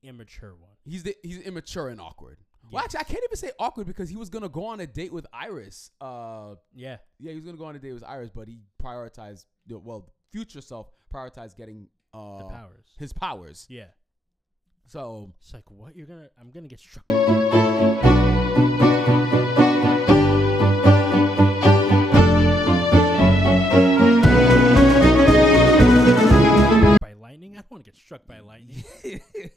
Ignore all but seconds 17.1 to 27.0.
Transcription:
17.10 18.00 C#5 soft
17.27 17.35 A2 soft
17.27 17.35 E4 soft
17.27 17.36 E4 soft
17.52 17.61 A2 soft
17.52 17.77 E4 soft
17.52 17.76 A4 soft
17.78 17.87 A2 soft
17.78 17.86 C#4 soft
17.78 17.86 E4 soft
18.02 18.27 B1 soft
18.02 18.13 B2 soft
18.02 18.28 D4 soft
18.02 18.27 F#4 soft
18.02 22.10 B4 soft
18.55 18.64 B2 soft
18.55 18.63 D4 soft
18.55 18.64 D4 soft
18.81 18.89 B2 soft
18.81 19.05 D4 soft
18.81 19.05 F#4 soft
19.07 19.15 B2 soft
19.07 19.15 B3 soft
19.07 19.15 D4 soft
19.31 19.41 B2 soft
19.31 19.39 D4 soft
19.31 19.41 D4 soft
19.57 19.66 B2 medium
19.57 19.81 D4 soft
19.57 19.82 F#4 soft
19.83 19.91 B2 soft
19.83 19.91 B3 soft
19.83 19.92 D4 soft
20.08 20.32 G1 medium
20.08 20.17 G2 medium
20.08 20.33 D4 medium
20.08 20.33 G4 medium
20.60 20.68 G2 soft
20.60 20.68 D4 soft
20.60 20.69 D4 soft
20.86 20.94 G2 medium
20.86 21.10 D4 medium
20.86 21.10 G4 medium
21.12 21.20 G2 soft
21.12 21.20 B3 soft
21.12 21.20 D4 soft
21.38 21.46 G2 soft
21.38 21.46 D4 soft
21.38 21.47 D4 soft
21.63 21.72 G2 medium
21.63 21.87 D4 medium
21.63 21.87 G4 medium
21.88 21.97 G2 soft
21.88 21.98 B3 soft
21.88 21.96 D4 soft
22.13 22.38 F1 medium
22.13 22.23 F2 medium
22.13 22.38 D4 medium
22.13 22.39 A4 medium
22.13 23.17 D5 soft
22.66 22.75 F2 soft
22.66 22.74 D4 soft
22.66 22.75 F4 soft
22.92 23.01 F2 medium
22.92 23.17 D4 medium
22.92 23.17 A4 soft
23.18 23.43 F#1 soft
23.18 23.27 F#2 soft
23.18 23.27 C#4 soft
23.18 23.27 E4 soft
23.18 23.97 E5 soft
23.44 23.53 F#2 soft
23.44 23.54 C#4 soft
23.44 23.52 F#4 soft
23.70 23.80 F#2 soft
23.70 23.96 C#4 soft
23.70 23.95 A#4 soft
23.96 24.06 F#2 soft
23.96 24.10 A#3 soft
23.96 24.22 A#3 medium
23.96 24.07 C#4 soft
23.96 24.05 E4 soft
23.96 24.08 A#4 soft
23.96 24.25 A#4 medium
23.96 24.22 A#4 medium
23.96 24.22 A#4 soft
23.96 24.23 A#4 medium
24.23 24.34 B1 medium
24.23 24.32 B1 medium
24.23 24.98 B2 medium
24.23 24.75 B3 medium
24.23 24.78 B4 medium
24.23 24.75 B4 medium
24.23 concert bass drum medium
24.23 crash soft
24.23 tam-tam medium
24.49 24.60 B1 medium
24.49 24.58 B1 medium
24.49 snare medium
24.75 24.83 B1 medium
24.75 24.86 B1 medium
24.75 25.02 C#4 medium
24.75 25.01 C#5 medium
24.75 25.02 C#5 medium
24.75 25.00 C#5 medium
24.75 concert bass drum medium
24.75 snare medium
24.88 snare soft
25.01 25.09 B1 medium
25.01 25.12 B1 medium
25.01 25.15 D#4 medium
25.01 25.17 D#5 medium
25.01 25.14 D#5 medium
25.01 25.15 D#5 medium
25.01 25.14 D#5 medium
25.01 snare soft
25.13 25.28 C#4 medium
25.13 25.27 C#5 medium
25.13 25.26 C#5 medium
25.13 25.20 C#5 medium
25.13 25.27 C#5 medium
25.26 25.35 B1 medium
25.26 25.39 B1 medium
25.26 25.78 D#4 medium
25.26 25.79 D#4 loud
25.26 25.52 G#4 medium
25.26 25.77 D#5 medium
25.26 25.78 D#5 medium
25.26 25.80 D#5 medium
25.26 25.81 D#5 medium
25.26 25.78 D#5 medium
25.26 concert bass drum medium
25.26 snare medium
25.53 25.61 B1 medium
25.53 25.64 B1 medium
25.53 25.80 F#4 medium
25.53 snare medium
25.66 snare medium
25.77 25.86 B1 medium
25.77 25.90 B1 medium
25.77 26.04 B3 medium
25.77 26.05 B3 medium
25.77 26.30 D#4 medium
25.77 26.03 B4 medium
25.77 25.85 B4 medium
25.77 26.05 B4 medium
25.77 concert bass drum medium
25.77 snare medium
26.04 26.12 B1 medium
26.04 26.16 B1 medium
26.04 26.18 B3 medium
26.04 26.19 B3 medium
26.04 26.17 B4 medium
26.04 26.10 B4 medium
26.04 26.18 B4 medium
26.04 26.11 B4 medium
26.15 26.30 A3 medium
26.15 26.31 A3 medium
26.15 26.29 A4 medium
26.15 26.30 A4 medium
26.15 26.32 A4 medium
26.15 26.31 A4 medium
26.15 26.25 A4 medium
26.29 26.38 C#2 medium
26.29 26.41 C#2 medium
26.29 26.68 G#3 medium
26.29 26.69 G#3 medium
26.29 26.81 E4 medium
26.29 26.68 G#4 medium
26.29 26.69 G#4 medium
26.29 26.70 G#4 medium
26.29 concert bass drum medium
26.56 26.64 C#2 medium
26.56 26.68 C#2 medium
26.56 snare medium
26.68 26.83 A3 medium
26.68 26.82 A4 medium
26.68 26.84 A4 medium
26.68 26.75 A4 medium
26.68 26.84 A4 medium
26.68 26.82 A4 medium
26.81 26.90 C#2 medium
26.81 26.93 C#2 medium
26.81 26.98 G#3 medium
26.81 26.98 E4 medium
26.81 26.98 G#4 medium
26.81 concert bass drum medium

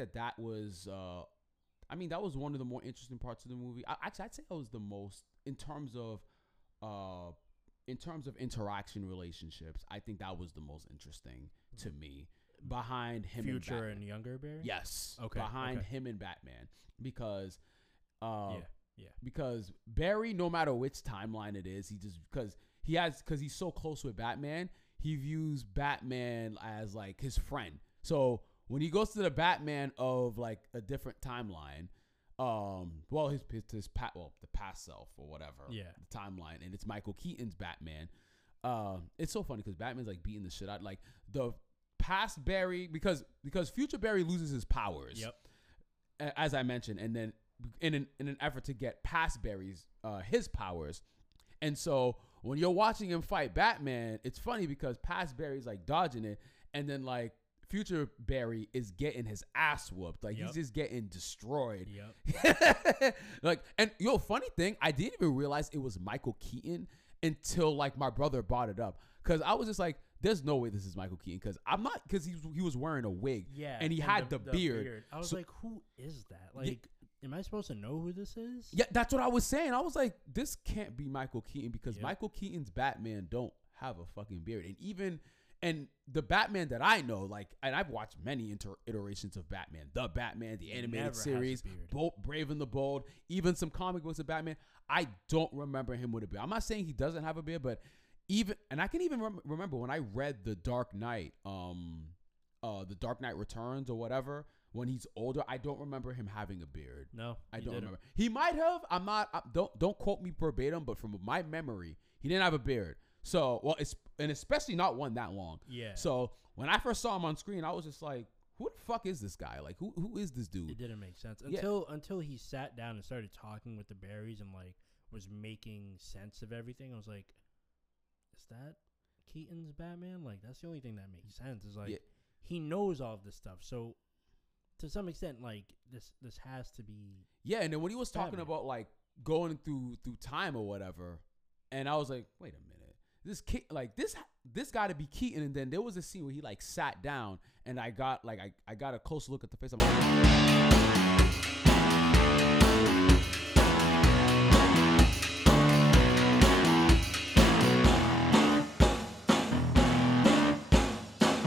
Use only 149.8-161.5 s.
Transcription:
149.80 150.00 B2 loud
149.80 150.00 F#3 loud
149.80 150.00 B3 loud
150.00 150.23 D3 medium
150.00 150.23 A3 loud
150.00 150.24 D4 loud
150.00 ride medium
150.00 tambourine medium
150.13 tambourine soft
150.24 150.71 D3 medium
150.24 150.71 A3 medium
150.24 150.71 D4 loud
150.24 kick loud
150.24 tambourine soft
150.24 crash loud
150.47 ride medium
150.47 tambourine medium
150.71 150.95 A3 medium
150.71 150.95 E4 medium
150.71 150.96 A4 medium
150.71 kick loud
150.71 snare loud
150.71 ride loud
150.71 tambourine loud
150.95 151.18 F#3 medium
150.95 151.19 C#4 loud
150.95 151.19 F#4 loud
150.95 ride medium
150.95 tambourine medium
151.18 muted distorted electric guitar stroke medium
151.18 kick loud
151.18 ride loud
151.18 tambourine soft
151.32 tambourine medium
151.42 ride medium
151.66 152.13 E3 medium
151.66 152.13 B3 loud
151.66 152.14 E4 loud
151.66 kick loud
151.66 snare loud
151.66 ride loud
151.66 tambourine loud
151.79 tambourine soft
151.90 ride medium
151.90 tambourine medium
152.03 tambourine soft
152.14 152.61 D3 medium
152.14 152.60 A3 loud
152.14 152.61 D4 loud
152.14 kick loud
152.14 ride loud
152.14 tambourine soft
152.38 ride medium
152.60 152.85 A3 medium
152.60 152.85 E4 medium
152.60 152.85 A4 medium
152.60 kick loud
152.60 snare loud
152.60 ride loud
152.60 tambourine loud
152.86 153.09 F#3 medium
152.86 153.09 C#4 loud
152.86 153.09 F#4 loud
152.86 ride medium
152.86 tambourine medium
153.09 muted distorted electric guitar stroke medium
153.09 kick loud
153.09 ride loud
153.09 tambourine soft
153.23 tambourine medium
153.33 ride medium
153.46 tambourine soft
153.56 154.03 E3 medium
153.56 154.03 B3 loud
153.56 154.04 E4 loud
153.56 kick loud
153.56 snare loud
153.56 ride loud
153.56 tambourine medium
153.79 ride medium
153.79 tambourine medium
153.93 tambourine soft
154.03 154.49 B2 medium
154.03 154.48 F#3 medium
154.03 154.51 B3 loud
154.03 kick loud
154.03 ride medium
154.03 tambourine soft
154.28 ride medium
154.28 tambourine medium
154.49 154.73 F#3 medium
154.49 154.73 C#4 medium
154.49 154.74 F#4 loud
154.49 kick loud
154.49 ride loud
154.49 tambourine medium
154.54 snare loud
154.73 154.98 E3 medium
154.73 154.98 B3 loud
154.73 154.98 E4 loud
154.73 ride medium
154.73 tambourine medium
154.98 muted distorted electric guitar stroke medium
154.98 kick loud
154.98 ride loud
154.98 tambourine soft
155.13 tambourine medium
155.22 ride medium
155.37 tambourine soft
155.46 155.93 D3 loud
155.46 155.93 A3 medium
155.46 155.93 D4 loud
155.46 kick loud
155.46 snare loud
155.46 ride loud
155.46 tambourine loud
155.61 tambourine soft
155.69 ride medium
155.69 tambourine medium
155.84 tambourine soft
155.93 156.40 B2 loud
155.93 156.40 F#3 loud
155.93 156.41 B3 loud
155.93 kick loud
155.93 ride loud
155.97 tambourine soft
156.09 tambourine soft
156.17 ride medium
156.33 tambourine soft
156.41 156.63 F#3 medium
156.41 156.64 C#4 loud
156.41 156.65 F#4 loud
156.41 kick loud
156.41 snare loud
156.41 ride medium
156.41 tambourine loud
156.55 tambourine soft
156.64 156.88 E3 loud
156.64 156.88 B3 loud
156.64 156.89 E4 loud
156.64 ride medium
156.64 tambourine medium
156.80 tambourine soft
156.89 muted distorted electric guitar stroke medium
156.89 kick loud
156.89 ride medium
157.03 tambourine medium
157.13 ride medium
157.13 tambourine soft
157.28 tambourine soft
157.36 157.60 A2 loud
157.36 157.60 E3 loud
157.36 157.61 A3 loud
157.36 kick loud
157.36 snare loud
157.36 ride loud
157.36 tambourine loud
157.51 tambourine soft
157.60 157.84 B2 medium
157.60 157.85 F#3 loud
157.60 157.85 B3 loud
157.60 ride medium
157.60 tambourine medium
157.84 158.32 E2 medium
157.84 158.31 B2 medium
157.84 158.32 E3 medium
157.84 kick loud
157.84 snare loud
157.84 open hi-hat medium
158.32 158.55 D3 medium
158.32 158.55 A3 loud
158.32 158.56 D4 medium
158.32 snare loud
158.32 open hi-hat medium
158.80 kick loud
158.80 snare loud
158.80 open hi-hat medium
159.28 snare loud
159.28 open hi-hat medium
159.52 159.71 E2 medium
159.52 159.71 B2 medium
159.75 160.23 E2 medium
159.75 160.23 B2 medium
159.75 160.23 E3 medium
159.75 kick loud
159.75 snare loud
159.75 open hi-hat medium
160.24 160.47 D3 medium
160.24 160.48 A3 medium
160.24 160.48 D4 medium
160.24 snare loud
160.24 open hi-hat soft
160.72 kick loud
160.72 snare loud
160.72 open hi-hat soft
161.20 snare loud
161.20 open hi-hat medium

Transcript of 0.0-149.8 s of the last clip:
that that was uh, I mean that was one of the more interesting parts of the movie. I, actually, I'd say that was the most in terms of uh in terms of interaction relationships. I think that was the most interesting to me behind him. and Future Batman. and younger Barry? Yes. Okay, Behind okay. him and Batman because uh Yeah. Yeah. because Barry no matter which timeline it is, he just because he has cuz he's so close with Batman, he views Batman as like his friend. So when he goes to the Batman of like a different timeline, um well his his, his pat well the past self or whatever Yeah. the timeline and it's Michael Keaton's Batman uh it's so funny because Batman's like beating the shit out like the past Barry because because future Barry loses his powers Yep. as I mentioned, and then in an in an effort to get past Barry's uh, his powers. And so when you're watching him fight Batman, it's funny because past Barry's like dodging it, and then like future Barry is getting his ass whooped. Like Yep. he's just getting destroyed. Yep. like and yo, funny thing, I didn't even realize it was Michael Keaton until like my brother brought it up because I was just like, "There's no way this is Michael Keaton," because I'm not because he was, he was wearing a wig, Yeah, and he had the, beard. I was So- like, who is that? Like, am I supposed to know who this is? Yeah, that's what I was saying. I was like, this can't be Michael Keaton because Yep. Michael Keaton's Batman don't have a fucking beard. And even and the Batman that I know, like, and I've watched many inter- iterations of Batman, the Batman, the animated never series. Bolt, Brave and the Bold, even some comic books of Batman. I don't remember him with a beard. I'm not saying he doesn't have a beard, but even and I can even rem- remember when I read the Dark Knight, um, uh, the Dark Knight Returns or whatever. When he's older, I don't remember him having a beard. No, I don't didn't. remember. He might have. I'm not. I, don't don't quote me verbatim, but from my memory, he didn't have a beard. So well, it's and especially not one that long. Yeah. So when I first saw him on screen, I was just like, "Who the fuck is this guy? Like, who who is this dude?" It didn't make sense Yeah. until until he sat down and started talking with the berries and like was making sense of everything. I was like, is that Keaton's Batman? Like that's the only thing that makes sense. Is like Yeah. He knows all of this stuff. So to some extent, like this this has to be Yeah, and then when he was talking about like going through through time or whatever, and I was like, "Wait a minute." This Ke- like this this got to be Keaton, and then there was a scene where he like sat down, and I got like I, I got a close look at the face. I'm